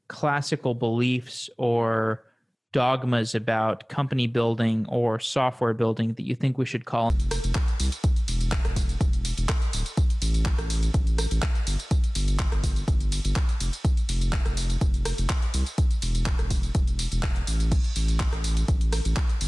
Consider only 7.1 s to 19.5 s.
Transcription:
Already playing: sub bass F1
7.20 closed hi-hat, tambourine
7.31 cross-stick, open hi-hat, ride, tambourine
7.44 sub bass F1, closed hi-hat, tambourine
7.55 kick, clap, closed hi-hat, ride, tambourine
7.68 closed hi-hat, tambourine
7.80 sub bass C2, open hi-hat, ride, tambourine
7.92 closed hi-hat, tambourine
8.04 kick, closed hi-hat, ride, tambourine
8.16 closed hi-hat, tambourine
8.28 sub bass E1, open hi-hat, ride, tambourine
8.41 closed hi-hat, tambourine
8.52 kick, clap, closed hi-hat, ride, tambourine
8.65 sub bass E1, cross-stick, closed hi-hat, tambourine
8.76 kick, open hi-hat, ride, tambourine
8.89 closed hi-hat, tambourine
9.01 sub bass E1, kick, closed hi-hat, ride, tambourine
9.13 closed hi-hat, tambourine
9.25 open hi-hat, ride, tambourine
9.37 sub bass E1, closed hi-hat, tambourine
9.49 kick, cross-stick, clap, closed hi-hat, tambourine
9.62 closed hi-hat, tambourine
9.73 sub bass D1, open hi-hat, ride, tambourine
9.86 closed hi-hat, tambourine
9.97 kick, closed hi-hat, ride, tambourine
10.10 closed hi-hat, tambourine
10.21 sub bass A1, open hi-hat, ride, tambourine
10.34 closed hi-hat, tambourine
10.46 kick, clap, closed hi-hat, ride, tambourine
10.58 sub bass A1, cross-stick, closed hi-hat, tambourine
10.70 open hi-hat, ride, tambourine
10.83 closed hi-hat, tambourine
10.94 sub bass A1, kick, closed hi-hat, ride, tambourine
11.07 closed hi-hat, tambourine
11.18 cross-stick, open hi-hat, ride, tambourine
11.31 sub bass A1, closed hi-hat, tambourine
11.42 kick, clap, closed hi-hat, ride, tambourine
11.55 closed hi-hat, tambourine
11.67 sub bass G1, open hi-hat, ride, tambourine
11.79 closed hi-hat, tambourine
11.91 kick, closed hi-hat, ride, tambourine
12.04 closed hi-hat, tambourine
12.15 sub bass G1, open hi-hat, ride, tambourine
12.28 closed hi-hat, tambourine
12.39 kick, clap, closed hi-hat, tambourine
12.52 sub bass G1, cross-stick, closed hi-hat, tambourine
12.64 kick, open hi-hat, ride, tambourine
12.76 closed hi-hat, tambourine
12.88 sub bass G1, kick, closed hi-hat, ride, tambourine
13.00 closed hi-hat, tambourine
13.12 open hi-hat, ride, tambourine
13.24 sub bass G1, closed hi-hat, tambourine
13.36 kick, clap, closed hi-hat, ride, tambourine
13.49 closed hi-hat, tambourine
13.60 sub bass F1, open hi-hat, ride, tambourine
13.73 closed hi-hat, tambourine
13.85 kick, closed hi-hat, ride, tambourine
13.97 closed hi-hat, tambourine
14.08 sub bass F1, open hi-hat, ride, tambourine
14.21 closed hi-hat, tambourine
14.33 kick, clap, closed hi-hat, ride, tambourine
14.45 sub bass F1, cross-stick, closed hi-hat, tambourine
14.57 open hi-hat, ride, tambourine
14.70 closed hi-hat, tambourine
14.81 sub bass F1, kick, closed hi-hat, ride, tambourine
14.94 closed hi-hat, tambourine
15.05 cross-stick, open hi-hat, ride, tambourine
15.18 sub bass F1, closed hi-hat, tambourine
15.29 kick, clap, closed hi-hat, tambourine
15.42 closed hi-hat, tambourine
15.54 sub bass C2, open hi-hat, ride, tambourine
15.66 closed hi-hat, tambourine
15.78 kick, closed hi-hat, ride, tambourine
15.91 closed hi-hat, tambourine
16.02 sub bass E1, open hi-hat, ride, tambourine
16.15 closed hi-hat, tambourine
16.26 kick, clap, closed hi-hat, ride, tambourine
16.39 sub bass E1, cross-stick, closed hi-hat, tambourine
16.50 kick, open hi-hat, ride, tambourine
16.63 closed hi-hat, tambourine
16.75 sub bass E1, kick, closed hi-hat, ride, tambourine
16.87 closed hi-hat, tambourine
16.99 open hi-hat, ride, tambourine
17.12 sub bass E1, closed hi-hat, tambourine
17.23 kick, clap, closed hi-hat, ride, tambourine
17.36 closed hi-hat, tambourine
17.47 sub bass A1, open hi-hat, ride, tambourine
17.60 closed hi-hat, tambourine
17.72 kick, closed hi-hat, ride, tambourine, crash
17.84 closed hi-hat, tambourine
17.96 sub bass A1, open hi-hat, ride, tambourine
18.08 closed hi-hat, tambourine
18.20 kick, clap, closed hi-hat, tambourine
18.32 sub bass A1, cross-stick, closed hi-hat, tambourine
18.44 open hi-hat, ride, tambourine
18.57 closed hi-hat, tambourine
18.68 sub bass A1, kick, closed hi-hat, ride, tambourine
18.81 closed hi-hat, tambourine
18.92 cross-stick, open hi-hat, ride, tambourine
19.05 sub bass A1, closed hi-hat, tambourine
19.16 kick, clap, closed hi-hat, ride, tambourine
19.29 closed hi-hat, tambourine
19.41 sub bass G1, open hi-hat, ride, tambourine

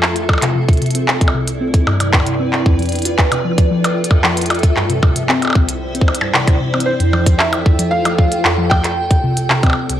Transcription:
Already playing: ambient pad F4 A4 E5
0.03 clap
0.16 synth pluck F4, closed hi-hat
0.29 kick, percussion blips
0.33 percussion blips
0.38 percussion blips
0.42 synth pluck C3, clap, closed hi-hat
0.55 synth pluck C3
0.69 kick, closed hi-hat
0.73 closed hi-hat
0.77 ambient pad E4, closed hi-hat
0.82 synth pluck C3, closed hi-hat
0.86 closed hi-hat
0.91 closed hi-hat
0.95 synth pluck C4, closed hi-hat
1.04 ambient pad D5
1.08 clap
1.21 synth pluck C2, ambient pad G5, kick, closed hi-hat
1.28 ambient pad B4, percussion blips
1.34 synth pluck C3
1.48 closed hi-hat
1.61 synth pluck C4
1.74 kick, closed hi-hat
1.87 synth pluck G2, percussion blips
2.00 synth pluck C3, closed hi-hat, percussion blips
2.13 kick, clap
2.20 percussion blips
2.26 synth pluck C3, closed hi-hat
2.40 synth pluck C4
2.53 clap
2.66 synth pluck F2, kick
2.79 synth pluck F3, closed hi-hat
2.82 closed hi-hat
2.86 closed hi-hat
2.89 closed hi-hat
2.92 ambient pad F4, closed hi-hat
2.95 closed hi-hat
2.99 closed hi-hat
3.02 closed hi-hat
3.05 synth pluck F4, closed hi-hat
3.18 kick, clap
3.24 ambient pad A4
3.32 synth pluck C3, closed hi-hat, percussion blips
3.45 synth pluck F3, ambient pad E5
3.58 kick, closed hi-hat
3.71 synth pluck F3
3.84 synth pluck F4, closed hi-hat, percussion blips
4.04 closed hi-hat
4.11 synth pluck F2, kick, percussion blips
4.24 synth pluck F3, clap
4.37 closed hi-hat
4.41 closed hi-hat
4.46 closed hi-hat
4.50 synth pluck F4, closed hi-hat, percussion blips
4.55 closed hi-hat
4.59 closed hi-hat
4.63 kick, closed hi-hat
4.76 synth pluck G2, clap
4.90 synth pluck C3, closed hi-hat
4.94 ambient pad C5
5.01 ambient pad E4, kick, percussion blips
5.16 synth pluck C3, closed hi-hat
5.29 synth pluck C4, clap
5.35 ambient pad D5
5.42 closed hi-hat, percussion blips
5.45 percussion blips
5.47 percussion blips
5.50 percussion blips
5.53 synth pluck C2, kick, percussion blips
5.68 synth pluck C3, closed hi-hat
5.95 synth pluck C4, closed hi-hat
6.01 kick
6.08 percussion blips
6.15 closed hi-hat
6.21 synth pluck G2, percussion blips
6.34 synth pluck C3, clap
6.47 kick, closed hi-hat, percussion blips
6.61 synth pluck C3
6.74 synth pluck C4, percussion blips
6.80 closed hi-hat
6.86 felt piano C5
6.96 ambient pad A4
7.00 synth pluck F2, closed hi-hat
7.13 synth pluck F3, ambient pad F4, percussion blips
7.26 kick, closed hi-hat
7.38 synth pluck F4, felt piano E5, clap
7.53 closed hi-hat, percussion blips
7.66 synth pluck F2, kick
7.79 synth pluck F3, closed hi-hat
7.91 felt piano F5
8.05 synth pluck F3, closed hi-hat, percussion blips
8.18 synth pluck F4, kick
8.32 closed hi-hat
8.45 synth pluck F2, clap
8.58 synth pluck F3
8.70 felt piano G5, kick, percussion blips
8.84 synth pluck F4, clap, closed hi-hat
9.11 synth pluck C2, kick, closed hi-hat
9.24 synth pluck C3
9.30 ambient pad E4
9.37 closed hi-hat
9.50 synth pluck C3, ambient pad C5, clap
9.61 synth pluck C4, ambient pad D5, kick, closed hi-hat, percussion blips
9.67 percussion blips
9.70 percussion blips
9.73 percussion blips
9.90 synth pluck C2, closed hi-hat

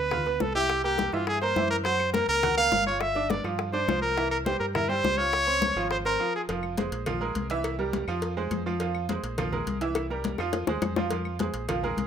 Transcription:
Already playing: fingered electric bass D2, trumpet B4
0.11 upright piano F4 F5 F6, high bongo, high conga, low conga
0.26 upright piano B3 B4 B5, high bongo, high conga
0.40 fingered electric bass C2, trumpet A4, high bongo, low bongo, high conga
0.55 upright piano E4 E5 E6, trumpet G4, high conga
0.70 high bongo, high conga
0.84 upright piano A#3 A#4 A#5, trumpet G4, high bongo, high conga
0.98 high bongo, high conga
1.13 fingered electric bass G2, upright piano E3 E4 E5, trumpet F4, high bongo, high conga
1.27 trumpet G#4, high bongo, high conga
1.42 upright piano A#3 A#4 A#5, trumpet C5, high bongo, high conga
1.56 fingered electric bass F#2, upright piano E3 E4 E5, high bongo, low bongo, high conga
1.71 trumpet A#4
1.84 upright piano F#3 F#4 F#5, trumpet C5, high bongo, high conga
2.00 high bongo, high conga, claves
2.13 upright piano A#3 A#4 A#5, trumpet A#4, high bongo, high conga
2.28 fingered electric bass C#2, trumpet A#4, high bongo, high conga
2.43 upright piano F#4 F#5 F#6, high bongo, high conga, low conga, claves
2.57 upright piano A#3 A#4 A#5, trumpet F5, high bongo, high conga
2.72 fingered electric bass G1, high bongo, low bongo, high conga
2.86 upright piano F4 F5 F6, trumpet C#5, high conga
3.01 trumpet E5, high bongo, high conga, claves
3.15 upright piano D4 D5 D6, high bongo, high conga
3.30 trumpet D5, high bongo, high conga
3.44 fingered electric bass G2, upright piano F3 F4 F5, high bongo, high conga, claves
3.59 high bongo, high conga
3.73 upright piano D4 D5 D6, trumpet C5, high bongo, high conga
3.88 fingered electric bass C2, upright piano F3 F4 F5, high bongo, low bongo, high conga, claves
4.02 trumpet A#4
4.17 upright piano E3 E4 E5, high bongo, high conga
4.31 trumpet A#4, high bongo, high conga, claves
4.45 upright piano G3 G4 G5, trumpet C5, high bongo, high conga
4.60 fingered electric bass G2, trumpet A#4, high bongo, high conga
4.75 upright piano E4 E5 E6, trumpet A#4, high bongo, high conga, low conga, claves
4.89 upright piano G3 G4 G5, trumpet C5, high bongo, high conga
5.04 fingered electric bass C#2, high bongo, low bongo, high conga
5.18 upright piano F4 F5 F6, trumpet C#5, high conga
5.33 high bongo, high conga, claves
5.47 upright piano C4 C5 C6, high bongo, high conga
5.62 high bongo, high conga
5.76 fingered electric bass G#1, upright piano F3 F4 F5, high bongo, high conga, claves
5.91 trumpet C5, high bongo, high conga
6.05 upright piano C4 C5 C6, trumpet A#4, high bongo, high conga
6.20 upright piano F3 F4 F5
6.36 trumpet G#4
6.48 fingered electric bass F1, upright piano F3 F4 F5, cowbell, high conga
6.63 high conga, claves
6.77 upright piano G#3 G#4 C5, cowbell, high conga
6.92 fingered electric bass A#1, cowbell, high conga
7.06 upright piano F3 F4 F5, cowbell, high conga, low conga, claves
7.21 upright piano G#3 G#4 A#4, high conga
7.35 fingered electric bass C2, cowbell, high conga
7.50 upright piano E3 E4 E5, cowbell, high conga
7.64 cowbell, high conga, claves
7.79 upright piano G3 G4 A#4, high conga
7.93 cowbell, high conga
8.07 fingered electric bass F2, upright piano F3 F4 F5, high conga, claves
8.22 cowbell, high conga
8.37 upright piano G#3 G#4 C5, high conga
8.51 fingered electric bass F2, cowbell, high conga, claves
8.66 upright piano F3 F4 F5
8.80 upright piano F3 F4 F5, cowbell
8.95 high conga, claves
9.09 upright piano G#3 G#4 C5, cowbell, high conga
9.23 fingered electric bass A#1, cowbell
9.38 upright piano F3 F4 F5, cowbell, high conga, low conga, claves
9.52 upright piano G#3 G#4 A#4, high conga, low conga
9.67 fingered electric bass C2, cowbell, high conga
9.81 upright piano E3 E4 E5, cowbell, high conga
9.95 cowbell, high bongo, high conga, claves
10.10 upright piano G3 G4 A#4, high conga
10.24 cowbell, high conga
10.38 fingered electric bass F2, upright piano F3 F4 F5, high bongo, high conga, claves
10.53 cowbell, low bongo, high conga
10.67 fingered electric bass D#2, upright piano G#3 G#4 C5, low bongo, high conga
10.82 fingered electric bass F2, cowbell, low bongo, high conga, claves
10.96 upright piano F3 F4 F5, low bongo, high conga
11.11 upright piano F3 F4 F5, cowbell, high conga
11.25 high conga, claves
11.39 upright piano G#3 G#4 C5, cowbell, high conga
11.54 fingered electric bass A#1, cowbell, high conga
11.68 upright piano F3 F4 F5, cowbell, high conga, low conga, claves
11.83 upright piano G#3 G#4 A#4, high conga, low conga
11.97 fingered electric bass C2, cowbell, high conga

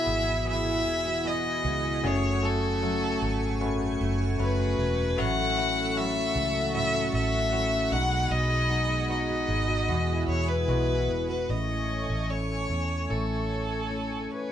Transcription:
Already playing: tine electric piano B2 B3 E4 F#4 G#4 B4, steel-string acoustic guitar E3 F#4 G#4, analog synth pad E4 G#4 F#5 B5, violin E5
0.07 fingered electric bass G#1, steel-string acoustic guitar B3
0.27 steel-string acoustic guitar G#4
0.45 steel-string acoustic guitar E3, tine electric piano B3 E4 F#4 G#4
0.49 violin E5
0.66 steel-string acoustic guitar F#4
0.86 fingered electric bass E1, steel-string acoustic guitar B3
1.06 steel-string acoustic guitar F#4
1.24 tine electric piano B3 E4 F#4 G#4, steel-string acoustic guitar B3, violin D#5
1.45 steel-string acoustic guitar G#4
1.65 fingered electric bass C#2, steel-string acoustic guitar B3
1.85 steel-string acoustic guitar G#4
2.04 fingered electric bass F#1, steel-string acoustic guitar F#2, tine electric piano C#3 A3 C#4 F#4 G#4, analog synth pad A3 G#5 C#6, violin C#5
2.23 steel-string acoustic guitar F#4
2.42 tine electric piano A3 C#4 F#4 A4, steel-string acoustic guitar A3, violin A4
2.62 steel-string acoustic guitar F#4
2.82 steel-string acoustic guitar F#3, tine electric piano A3 C#4 F#4 A4
3.22 fingered electric bass G#1, steel-string acoustic guitar A3
3.41 steel-string acoustic guitar G#4
3.60 steel-string acoustic guitar F#2, tine electric piano A3 C#4 F#4 B4
3.81 steel-string acoustic guitar F#4
4.01 fingered electric bass F#1, steel-string acoustic guitar A3
4.20 steel-string acoustic guitar F#4
4.38 fingered electric bass F#1, steel-string acoustic guitar F#3, tine electric piano A3 C#4 F#4 B4, violin B4
4.59 steel-string acoustic guitar G#4
4.79 fingered electric bass E1, steel-string acoustic guitar A3
4.98 steel-string acoustic guitar G#4
5.17 fingered electric bass A1, tine electric piano A2 E3 A3 C#4 E4 F#4, steel-string acoustic guitar A2, analog synth pad A4 E5 F#5 C#6, violin F#5
5.38 steel-string acoustic guitar C#4
5.57 tine electric piano A3 C#4 E4 F#4, steel-string acoustic guitar A3
5.77 steel-string acoustic guitar C#4
5.96 steel-string acoustic guitar F#3, tine electric piano A3 C#4 E4 F#4, violin E5
6.16 steel-string acoustic guitar F#4
6.35 fingered electric bass C#2, steel-string acoustic guitar A3
6.55 steel-string acoustic guitar F#4
6.74 steel-string acoustic guitar A2, tine electric piano A3 C#4 E4 F#4, violin E5
6.94 steel-string acoustic guitar C#4
7.13 fingered electric bass A1, steel-string acoustic guitar A3, violin E5
7.33 steel-string acoustic guitar C#4
7.52 steel-string acoustic guitar F#3, tine electric piano A3 C#4 E4 F#4
7.72 steel-string acoustic guitar F#4
7.91 fingered electric bass B1, steel-string acoustic guitar B2, tine electric piano B2 G#3 B3 D#4 F#4, analog synth pad G#4 D#5 B5, violin F#5
8.11 steel-string acoustic guitar F#4
8.30 fingered electric bass B1, steel-string acoustic guitar B2, violin D#5
8.50 steel-string acoustic guitar D#4
8.69 tine electric piano G#3 B3 D#4 G#4, steel-string acoustic guitar B3
8.89 steel-string acoustic guitar D#4
9.09 steel-string acoustic guitar G#3, tine electric piano G#3 B3 D#4 F#4, violin D#5
9.29 steel-string acoustic guitar F#4
9.48 fingered electric bass G#1, steel-string acoustic guitar B3
9.68 steel-string acoustic guitar F#4
9.88 fingered electric bass E2, tine electric piano B2 G#3 B3 E4 F#4, steel-string acoustic guitar E3, analog synth pad E4 G#4
10.08 steel-string acoustic guitar E4
10.28 fingered electric bass E2, steel-string acoustic guitar B3, violin C#5
10.48 steel-string acoustic guitar E4, violin B4
10.68 fingered electric bass B1, steel-string acoustic guitar G#3, tine electric piano G#3 B3 E4 F#4
10.88 steel-string acoustic guitar F#4
11.08 fingered electric bass E1, steel-string acoustic guitar B3
11.28 steel-string acoustic guitar F#4, violin B4
11.48 fingered electric bass A1, tine electric piano A2 E3 A3 C#4 E4 G#4, analog synth pad A3 C#5 G#5 C#6, violin D#5
12.10 fingered electric bass A1
12.29 tine electric piano A3 C#4 E4 A4, violin C#5
12.70 fingered electric bass E2
13.10 fingered electric bass A1, tine electric piano A3 C#4 E4 A4, violin A4
13.90 tine electric piano A3 C#4 E4 A4
14.31 violin B4

